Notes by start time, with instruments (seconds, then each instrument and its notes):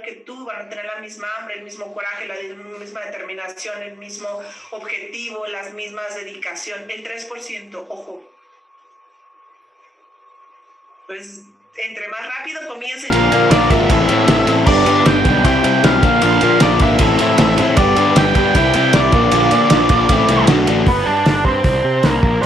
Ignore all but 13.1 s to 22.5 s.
13.12 picked electric bass A#1, clean electric guitar A#2 D3 F3 A#3 D4 A#4, overdriven electric guitar F4, lead electric guitar F5, ride
13.32 clean electric guitar A#2 D3 F3 A#3 D4 A#4, picked electric bass A#2, overdriven electric guitar F4, ride
13.51 picked electric bass A#1, clean electric guitar A#2 D3 F3 A#3 D4 A#4, overdriven electric guitar F4, lead electric guitar D5, snare, ride
13.70 picked electric bass G#1, clean electric guitar A#2 D3 F3 A#3 D4 A#4, overdriven electric guitar F4, lead electric guitar E5, kick, ride
13.89 picked electric bass A1, clean electric guitar A2 E3 C4 E4 A4, overdriven electric guitar A3, kick, ride
14.08 clean electric guitar A2 E3 C4 E4 A4, picked electric bass A2, overdriven electric guitar A3, ride
14.28 picked electric bass A1, clean electric guitar A2 E3 C4 E4 A4, overdriven electric guitar A3, snare, ride
14.47 picked electric bass A1, clean electric guitar A2 E3 C4 E4 A4, overdriven electric guitar A3, ride
14.66 picked electric bass G1, clean electric guitar G2 D3 G3 B3 D4 G4, lead electric guitar D5, kick, crash
14.85 picked electric bass G2, clean electric guitar G2 D3 G3 B3 D4 G4, ride
15.05 picked electric bass G1, clean electric guitar G2 D3 G3 B3 D4 G4, lead electric guitar G5, snare, ride
15.25 picked electric bass B1, clean electric guitar G2 D3 G3 B3 D4 G4, kick, ride
15.44 picked electric bass C2, clean electric guitar C3 G3 C4 E4 G4, lead electric guitar G5, kick, ride
15.64 clean electric guitar C3 G3 C4 E4 G4, picked electric bass C3, ride
15.83 picked electric bass B1, clean electric guitar C3 G3 C4 E4 G4, lead electric guitar F5, snare, ride
16.02 picked electric bass A#1, clean electric guitar A#2 D3 F3 A#3 D4 A#4, overdriven electric guitar F4, kick, ride
16.22 picked electric bass A#1, clean electric guitar A#2 D3 F3 A#3 D4 A#4, overdriven electric guitar F4, lead electric guitar F5, ride
16.41 clean electric guitar A#2 D3 F3 A#3 D4 A#4, picked electric bass A#2, overdriven electric guitar F4, ride
16.60 picked electric bass A#1, clean electric guitar A#2 D3 F3 A#3 D4 A#4, overdriven electric guitar F4, lead electric guitar D5, snare, ride
16.79 picked electric bass G#1, clean electric guitar A#2 D3 F3 A#3 D4 A#4, lead electric guitar E5, kick, ride
16.84 overdriven electric guitar F4
16.99 picked electric bass A1, clean electric guitar A2 E3 C4 E4 A4, overdriven electric guitar A3, kick, ride
17.18 clean electric guitar A2 E3 C4 E4 A4, picked electric bass A2, overdriven electric guitar A3, ride
17.38 picked electric bass A1, clean electric guitar A2 E3 C4 E4 A4, overdriven electric guitar A3, snare, ride
17.58 clean electric guitar A2 E3 C4 E4 A4, picked electric bass A2, overdriven electric guitar A3, ride
17.77 picked electric bass G1, clean electric guitar G2 D3 G3 B3 D4 G4, lead electric guitar D5, kick, ride
17.96 clean electric guitar G2 D3 G3 B3 D4 G4, picked electric bass G2, ride
18.16 picked electric bass G1, clean electric guitar G2 D3 G3 B3 D4 G4, lead electric guitar G5, snare, ride
18.35 clean electric guitar G2 D3 G3 B3 D4 G4, picked electric bass G2, kick, ride
18.55 picked electric bass C2, clean electric guitar C3 E3 G3 C4 E4, lead electric guitar G5, kick, ride
18.74 clean electric guitar C3 E3 G3 C4 E4, picked electric bass C3, ride
18.93 picked electric bass C2, clean electric guitar C3 E3 G3 C4 E4, lead electric guitar D5, snare, ride
19.12 picked electric bass A#1, clean electric guitar A#2 D3 A#3 D4 F4, overdriven electric guitar F3, kick, ride
19.31 picked electric bass A#1, clean electric guitar A#2 D3 A#3 D4 F4, overdriven electric guitar F3, ride
19.51 clean electric guitar A#2 D3 A#3 D4 F4, picked electric bass A#2, overdriven electric guitar F3, ride
19.70 picked electric bass A#1, clean electric guitar A#2 D3 A#3 D4 F4, overdriven electric guitar F3, snare, ride
19.89 picked electric bass A#1, clean electric guitar A#2 D3 A#3 D4 F4, overdriven electric guitar F3, kick, ride
20.09 picked electric bass A1, clean electric guitar A2 E3 A3 C4 E4, kick, ride
20.28 picked electric bass C2, clean electric guitar A2 E3 A3 C4 E4, ride
20.47 picked electric bass B1, clean electric guitar D3 A3 D4 F#4, snare, ride
20.67 picked electric bass A1, clean electric guitar D3 A3 D4 F#4, ride
20.86 picked electric bass G1, lead electric guitar B3, kick, open hi-hat
21.06 picked electric bass G2, lead electric guitar D4
21.26 picked electric bass G1, snare, open hi-hat
21.45 picked electric bass G2, lead electric guitar C4, kick
21.64 picked electric bass C2, kick, open hi-hat
21.84 picked electric bass C3
22.03 picked electric bass C2, lead electric guitar A#3, snare, open hi-hat
22.23 picked electric bass A#1, kick
22.41 lead electric guitar D4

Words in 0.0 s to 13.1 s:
que tú, van a tener la misma hambre, el mismo coraje, la misma determinación, el mismo objetivo, las mismas dedicación, el 3%, ojo. Pues entre más rápido comience